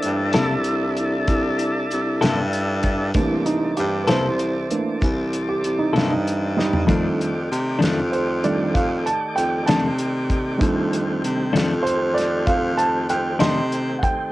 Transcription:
0.00 3.11 E3 soft
0.00 3.11 A3 soft
0.00 3.11 A#3 soft
0.00 0.31 C4 medium
0.00 3.11 D4 medium
0.00 3.11 D4 soft
0.00 3.11 E4 medium
0.00 3.11 A4 medium
0.00 closed hi-hat medium
0.04 0.33 G2 medium
0.33 1.25 C2 medium
0.33 0.54 C3 medium
0.33 0.54 A#3 medium
0.33 0.54 E4 medium
0.33 0.53 A4 medium
0.33 snare loud
0.33 closed hi-hat medium
0.64 closed hi-hat medium
0.97 closed hi-hat medium
1.28 1.87 C2 medium
1.28 kick medium
1.28 closed hi-hat medium
1.59 closed hi-hat medium
1.91 2.20 C2 medium
1.91 closed hi-hat medium
2.21 3.11 G2 medium
2.21 2.41 C3 medium
2.21 2.41 A#3 medium
2.21 2.40 E4 medium
2.21 2.40 A4 medium
2.21 snare loud
2.21 closed hi-hat medium
2.53 closed hi-hat soft
2.83 kick medium
2.83 closed hi-hat medium
3.14 3.73 C2 medium
3.14 4.04 E3 soft
3.14 6.85 E3 medium
3.14 4.04 A3 soft
3.14 4.04 A#3 soft
3.14 6.85 C4 medium
3.14 4.05 D4 soft
3.14 6.84 A4 medium
3.14 6.85 D5 medium
3.14 kick loud
3.14 closed hi-hat medium
3.46 3.76 D#4 medium
3.46 closed hi-hat medium
3.77 4.07 G2 medium
3.77 4.08 G4 medium
3.77 closed hi-hat medium
4.04 4.27 A4 medium
4.04 4.08 B4 soft
4.04 closed hi-hat medium
4.08 4.72 C2 medium
4.08 4.28 C3 medium
4.08 4.28 A#3 medium
4.08 4.27 E4 medium
4.08 5.45 C5 medium
4.08 snare loud
4.39 closed hi-hat medium
4.71 4.99 E3 soft
4.71 4.99 A3 soft
4.71 4.99 A#3 soft
4.71 4.99 D4 soft
4.71 closed hi-hat medium
5.02 5.60 C2 medium
5.02 kick medium
5.02 closed hi-hat medium
5.33 closed hi-hat medium
5.49 5.79 G4 medium
5.64 5.93 C2 medium
5.64 closed hi-hat medium
5.79 6.08 D#4 medium
5.93 6.85 G2 medium
5.93 6.14 C3 medium
5.93 6.13 A#3 medium
5.93 6.13 E4 medium
5.93 6.13 A4 medium
5.93 closed hi-hat medium
5.98 snare loud
6.09 6.55 D#4 medium
6.27 closed hi-hat medium
6.57 6.87 G3 medium
6.57 7.78 D#4 medium
6.57 snare medium
6.73 floor tom medium
6.87 7.06 F2 medium
6.87 7.47 F2 medium
6.87 7.07 D#3 medium
6.87 7.29 D#3 soft
6.87 7.30 G3 soft
6.87 7.07 A3 medium
6.87 7.30 A3 soft
6.87 7.30 D4 soft
6.87 7.07 D4 medium
6.87 kick loud
6.87 closed hi-hat medium
6.92 10.60 D#3 medium
6.92 10.60 A3 medium
6.92 10.59 G4 medium
6.92 10.60 D5 medium
7.21 closed hi-hat medium
7.51 7.79 C3 medium
7.51 closed hi-hat medium
7.79 8.00 F2 medium
7.79 8.00 D#3 medium
7.79 8.00 A3 medium
7.79 7.99 D4 medium
7.79 closed hi-hat medium
7.83 8.71 F2 medium
7.83 snare loud
8.12 8.42 C5 medium
8.12 closed hi-hat medium
8.43 8.71 D#3 soft
8.43 8.72 G3 soft
8.43 8.72 A3 soft
8.43 8.72 D4 soft
8.43 8.74 D5 medium
8.43 closed hi-hat soft
8.74 9.08 F2 medium
8.74 9.05 F5 medium
8.74 kick loud
8.74 closed hi-hat medium
9.06 9.36 A5 medium
9.06 closed hi-hat medium
9.36 9.66 F2 medium
9.36 9.66 G5 medium
9.36 closed hi-hat medium
9.66 10.57 C3 medium
9.66 9.87 D#3 medium
9.66 9.87 A3 medium
9.66 9.87 D4 medium
9.66 9.97 A5 medium
9.66 snare loud
9.66 closed hi-hat medium
9.70 9.88 F2 medium
9.98 closed hi-hat medium
10.30 kick medium
10.30 closed hi-hat medium
10.58 11.19 F2 medium
10.58 11.49 D#3 soft
10.58 11.49 G3 soft
10.58 11.49 A3 soft
10.58 11.49 D4 soft
10.58 14.30 G4 medium
10.58 kick loud
10.58 closed hi-hat medium
10.62 14.31 D#3 medium
10.62 14.31 A3 medium
10.62 14.31 C4 medium
10.93 closed hi-hat medium
11.24 11.52 C3 medium
11.24 closed hi-hat medium
11.53 12.44 F2 medium
11.53 11.73 F2 medium
11.53 11.73 D#3 medium
11.53 11.73 A3 medium
11.53 11.72 D4 medium
11.53 closed hi-hat medium
11.57 snare loud
11.83 12.14 C5 medium
11.87 closed hi-hat medium
12.14 12.46 D5 medium
12.14 closed hi-hat medium
12.19 snare soft
12.47 13.06 F2 loud
12.47 12.77 F5 medium
12.47 kick medium
12.47 closed hi-hat medium
12.78 13.08 A5 medium
12.78 closed hi-hat medium
13.09 13.38 F2 medium
13.09 13.40 G5 medium
13.09 closed hi-hat medium
13.39 13.60 F2 medium
13.39 14.03 C3 medium
13.39 13.59 D#3 medium
13.39 13.59 A3 medium
13.39 13.59 D4 medium
13.39 13.69 D#5 medium
13.39 13.71 C6 medium
13.39 snare loud
13.39 closed hi-hat medium
13.72 closed hi-hat medium
13.99 14.03 F#5 soft
13.99 kick medium
14.03 14.31 G5 medium
14.03 closed hi-hat medium

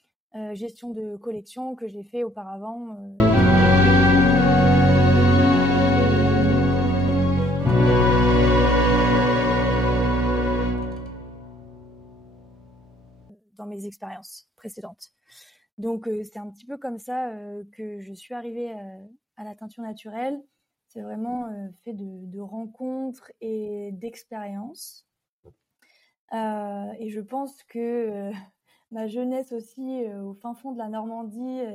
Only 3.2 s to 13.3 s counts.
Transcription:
3.20 3.38 A2 medium
3.20 3.36 E3 soft
3.20 3.39 E3 soft
3.20 3.35 A3 soft
3.20 3.32 C#4 soft
3.20 3.85 C#4 soft
3.20 3.33 E4 medium
3.20 3.36 E4 soft
3.20 3.38 E4 soft
3.20 3.35 G4 soft
3.20 3.33 A4 medium
3.20 3.36 A4 soft
3.20 3.38 A4 soft
3.20 3.31 C#5 soft
3.20 3.35 C#5 soft
3.20 4.37 C#5 soft
3.20 3.33 E5 medium
3.20 3.35 E5 medium
3.20 3.39 E5 soft
3.20 3.38 A5 soft
3.32 7.34 F#1 soft
3.32 7.34 F#2 soft
3.32 5.38 F#2 soft
3.32 7.25 F#2 soft
3.32 7.18 C#3 soft
3.32 4.23 B3 soft
3.32 7.17 B3 soft
3.32 7.07 B3 medium
3.32 4.36 G4 medium
3.32 4.24 B4 soft
3.32 7.34 C#5 soft
3.32 4.39 G5 medium
3.60 6.50 C#3 soft
3.60 4.00 C#5 soft
3.85 6.23 C#4 soft
3.85 4.26 B4 soft
4.12 4.52 C#4 soft
4.12 4.63 B4 soft
4.37 4.85 C#4 soft
4.37 7.07 F#4 soft
4.37 4.78 C#5 soft
4.37 5.69 C#5 soft
4.37 7.07 F#5 soft
4.63 4.89 B4 soft
4.63 5.97 B4 soft
4.89 5.42 B3 soft
4.89 5.31 C#5 soft
4.89 5.42 B5 soft
5.15 5.58 B4 soft
5.15 9.06 C#6 soft
5.42 5.85 C#3 soft
5.42 5.96 C#4 soft
5.42 7.99 B5 soft
5.70 6.12 C#5 soft
5.70 7.92 C#5 soft
5.96 6.50 A3 soft
5.96 6.40 B4 soft
5.96 7.85 B4 soft
6.24 6.68 C#4 soft
6.24 6.79 C#4 soft
6.51 7.07 C#3 soft
6.51 7.07 B3 soft
6.51 6.96 C#5 soft
6.80 7.35 C#4 soft
6.80 7.07 B4 soft
7.07 7.69 C#3 soft
7.07 7.63 C#4 soft
7.07 7.53 C#5 soft
7.37 11.27 C#4 soft
7.37 7.64 B4 soft
7.62 10.65 B1 soft
7.62 10.64 B2 soft
7.62 11.55 B2 soft
7.62 10.62 D3 soft
7.62 10.64 D4 soft
7.62 10.65 F#4 soft
7.62 10.63 B4 medium
7.62 10.64 B4 soft
7.62 10.62 C#5 soft
7.62 10.64 C#5 soft
7.66 10.66 B5 soft
7.72 10.72 B2 soft
7.72 10.83 B3 soft
7.79 10.79 D4 soft
7.79 10.80 D4 soft
7.86 10.86 B4 soft
7.93 10.93 C#5 soft
8.00 11.00 B5 soft
8.00 11.01 B5 soft

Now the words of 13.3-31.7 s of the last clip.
dans mes expériences précédentes. Donc c'est un petit peu comme ça que je suis arrivée à la teinture naturelle. C'est vraiment fait de, rencontres et d'expériences et je pense que euh, ma jeunesse aussi euh, au fin fond de la Normandie